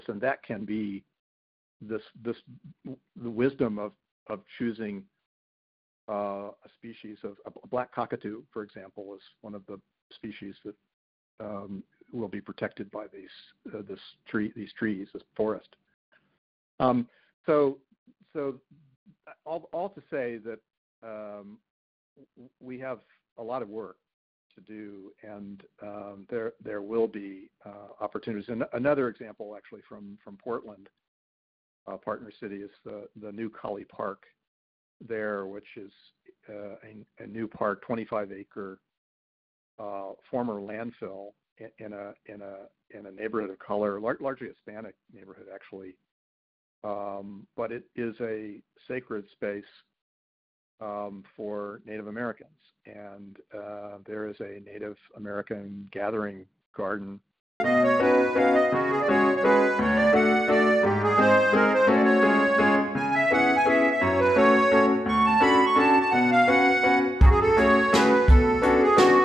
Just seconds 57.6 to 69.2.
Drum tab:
HH |------|------|------|------|
SD |------|------|------|------|
BD |------|------|------|------|

HH |------|------|------|------|
SD |------|------|------|------|
BD |------|------|------|------|

HH |------|x-x-x-|x-x-x-|
SD |------|----o-|----o-|
BD |------|o-----|o-----|